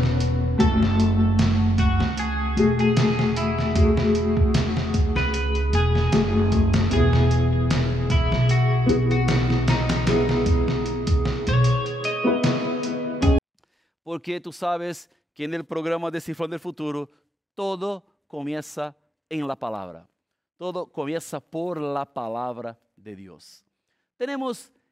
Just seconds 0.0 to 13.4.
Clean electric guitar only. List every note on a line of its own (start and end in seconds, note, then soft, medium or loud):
0.60 1.14 A4 medium
1.79 2.15 F#4 medium
2.19 2.73 G#4 medium
2.80 3.31 G#4 medium
3.37 3.91 E4 medium
5.16 5.68 B4 medium
5.75 6.78 G#4 medium
6.93 7.47 G#4 medium
8.11 8.46 E4 medium
8.51 9.05 F#4 medium
9.11 9.63 F#4 medium
9.69 10.23 D#4 medium
11.49 12.00 C#5 medium
12.05 13.09 D#5 medium
13.23 13.38 G#4 medium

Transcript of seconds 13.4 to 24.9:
porque tú sabes que en el programa de Cifrón del Futuro, todo comienza en la palabra. Todo comienza por la palabra de Dios. Tenemos